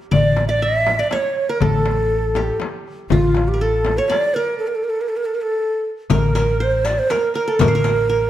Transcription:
0.11 A1 D5, frame drum, darbuka dum
0.36 darbuka tek, frame drum
0.48 D5 E5
0.62 E5, darbuka ka
0.87 darbuka tek, frame drum
0.99 D5
1.11 C#5, darbuka tek, frame drum
1.36 darbuka ka
1.49 A#4
1.60 A1 A4, darbuka dum, frame drum
1.85 darbuka tek, frame drum
2.12 darbuka ka
2.35 G4, darbuka tek, frame drum
2.60 darbuka tek, frame drum
2.87 darbuka ka
3.10 A1 F4, frame drum, darbuka dum
3.35 darbuka tek, frame drum
3.48 G4
3.54 A#4
3.61 A4, darbuka ka
3.85 darbuka tek, frame drum
3.98 C#5
4.09 D5, darbuka tek, frame drum
4.34 A#4, darbuka ka
4.59 A4
4.67 A#4
4.75 A4
4.84 A#4
4.90 A4
5.01 A#4
5.09 A4
5.17 A#4
5.25 A4
5.35 A#4
5.42 A4
6.10 A1 A#4, riq, darbuka dum, frame drum
6.35 A#4, riq, darbuka tek, frame drum
6.60 C5
6.85 D5, riq, darbuka tek, frame drum
6.99 C5
7.10 A#4, riq, darbuka tek, frame drum
7.34 A#4, riq, darbuka ka
7.48 A4
7.59 A1 A#4, riq, darbuka dum, frame drum
7.68 C5
7.75 A#4
7.84 riq, darbuka tek, frame drum
8.09 A#4

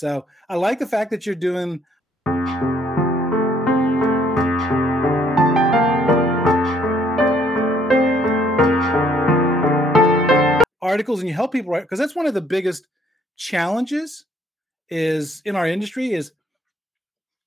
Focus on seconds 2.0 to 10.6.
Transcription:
2.26 F2
2.61 C3
2.97 F3
3.32 A3
3.67 C4
4.01 A3
4.37 F2
4.70 C3
5.03 D3
5.37 F3 A5
5.56 G5
5.73 A#3 F5
6.08 F3 A#4 D5
6.45 F2 A4
6.83 A3
7.18 C4 D5
7.56 A3
7.90 C4 C5
8.24 A3
8.58 F2 A#4
8.94 D3
9.28 F3
9.63 D3
9.95 F3 A4
10.29 D3 C5
10.60 A#4

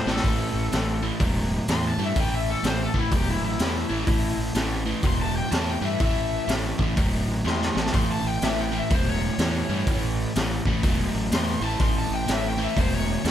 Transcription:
Already playing: C5
0.06 A1 A2 E3, snare
0.12 A4
0.17 snare
0.24 A1 A2 E3, kick, open hi-hat
0.54 A1
0.72 A1 A2 E3, snare, open hi-hat
1.03 A2 E3
1.20 E1 A2 F#3, kick, open hi-hat
1.68 E2 A2 E3 C6, snare, open hi-hat
1.88 A5
1.97 G2 A2 E3
2.04 E5
2.16 A1 A2 E3, kick, open hi-hat
2.20 G5
2.35 E5
2.50 A4
2.63 A1 A2 E3 C5, snare, open hi-hat
2.83 A4
2.94 A1 A2 E3, kick
2.99 E4
3.11 E1 A2 F#3 G4, kick, open hi-hat
3.30 E4
3.41 A1
3.45 E4
3.59 E2 A2 E3, snare, open hi-hat
3.89 A1 A2 E3
4.07 A1 A2 E3, kick, open hi-hat
4.37 A1
4.55 A1 A2 E3, snare, open hi-hat
4.86 A2 E3
5.03 E1 A2 F#3 C6, kick, open hi-hat
5.22 A5
5.38 G5
5.51 E2 A2 E3 A5, snare, open hi-hat
5.70 G5
5.81 G2 A2 E3 E5
5.99 A1 A2 E3, kick, open hi-hat
6.04 E5
6.48 A1 A2 E3, snare, open hi-hat
6.78 A1 A2 E3, kick
6.96 E1 A2 F#3, kick, open hi-hat
7.27 A1
7.45 E2 A2 E3 C6, snare
7.62 snare
7.75 A1 A2 E3 A5, snare
7.86 snare
7.93 A1 A2 E3 C6, kick, open hi-hat
8.12 A5
8.23 A1 G5
8.42 A1 A2 E3 E5, snare, open hi-hat
8.60 G5
8.72 A2 E3
8.78 E5
8.90 E1 A2 F#3 C5, kick, open hi-hat
9.08 C#5
9.38 E2 A2 E3, snare, open hi-hat
9.69 G2 A2 E3
9.86 A1 A2 E3, kick, open hi-hat
10.35 A1 A2 E3, snare, open hi-hat
10.66 A1 A2 E3, kick
10.83 E1 A2 F#3, kick, open hi-hat
11.14 A1
11.31 E2 A2 E3 C6, snare, open hi-hat
11.61 A1 A2 E3 A5
11.80 A1 A2 E3 C6, kick, open hi-hat
11.98 A5
12.10 A1 G5
12.28 A1 A2 E3, snare, open hi-hat
12.32 E5
12.48 G5
12.58 A2 E3
12.63 E5
12.76 E1 A2 F#3 C5, kick, open hi-hat
12.94 C#5
13.24 E2 A2 E3, snare, open hi-hat

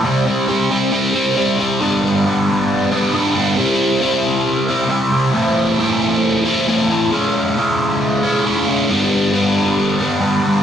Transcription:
0.03 C3 G3 C4
0.26 C3 G3 C4
0.47 C3 G3 C4
0.70 C3 G3 C4
0.92 C3 G3 C4
1.14 C3 G3 C4
1.36 C3 G3 C4
1.59 C3 G3 C4
1.80 G2 D3 G3 B3 D4
2.26 D3 G3 B3 D4
2.91 G3 B3 D4
3.13 G2 D3 G3 B3 D4
3.35 G3 B3 D4
3.57 C3 G3 C4 E4
4.01 C3 G3 C4 E4
4.68 G3 C4 E4
4.89 C3 G3 C4 E4
5.12 G3 C4 E4
5.34 A2 E3 A3 C4 E4
5.78 E3 A3 C4 E4
6.45 A3 C4 E4
6.67 A2 E3 A3 C4 E4
6.89 A3 C4 E4
7.11 C#3 G#3 C#4 E4
7.56 C#3 G#3 C#4 E4
8.23 G#3 C#4 E4
8.45 C#3 G#3 C#4 E4
8.67 G#3 C#4 E4
8.89 G2 D3 G3 B3 D4
9.32 D3 G3 B3 D4
9.99 G3 B3 D4
10.20 G2 D3 G3 B3 D4
10.44 G3 B3 D4

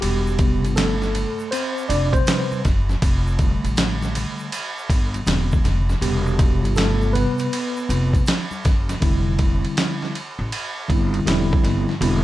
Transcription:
0.01 E1 G3 G4, ride, shaker
0.27 shaker
0.39 C3 G3 B3, kick, ride, high conga, shaker
0.64 G1, ride, shaker
0.76 A3 A4, snare, hi-hat pedal, ride, high conga, low conga, shaker
1.02 snare, high conga, shaker
1.15 ride, low conga, shaker
1.39 shaker
1.51 C4 C5, ride, shaker
1.78 shaker
1.89 F1 D4 D5, ride, shaker
2.13 C4 C5, kick, ride, high conga, shaker
2.27 C3 G3 B4, snare, hi-hat pedal, ride, shaker
2.52 high conga, shaker
2.65 F#1, kick, snare, ride, low conga, shaker
2.89 snare, shaker
3.02 F1, kick, ride, shaker
3.27 shaker
3.39 D3 G3 A3, kick, ride, high conga, shaker
3.64 A1, ride, shaker
3.77 snare, hi-hat pedal, ride, high conga, low conga, shaker
4.02 snare, high conga, shaker
4.15 ride, low conga, shaker
4.39 shaker
4.52 ride, shaker
4.78 shaker
4.89 G1, kick, ride, shaker
5.14 ride, high conga, shaker
5.27 E1 D3 G#3 C4, snare, hi-hat pedal, ride, shaker
5.52 kick, high conga, shaker
5.64 F1, snare, ride, low conga, shaker
5.89 snare, shaker
6.01 E1 C3 G3 B3 G4, ride, shaker
6.26 shaker
6.39 kick, ride, high conga, shaker
6.64 G1, ride, shaker
6.76 A3 A4, snare, hi-hat pedal, ride, high conga, low conga, shaker
7.02 high conga, shaker
7.13 C3 G3 B3 B4, ride, low conga, shaker
7.38 ride, shaker
7.53 ride, shaker
7.77 shaker
7.89 F1, ride, shaker
8.13 kick, ride, high conga, shaker
8.26 snare, hi-hat pedal, ride, shaker
8.51 high conga, shaker
8.64 F#1, kick, snare, ride, low conga, shaker
8.89 snare, ride, shaker
9.00 F1 D3 G3 C4 E4, kick, ride
9.39 kick, ride
9.65 ride
9.77 snare, hi-hat pedal, ride
10.02 snare
10.15 ride
10.39 A1
10.52 ride
10.89 G1 D3 G3 C4 E4, kick, ride
11.14 ride
11.26 E1 D3 G3 C4 E4, snare, hi-hat pedal, ride
11.53 kick
11.63 G1, snare, ride
11.89 snare
12.01 E1 D3 G3 C4 E4, ride

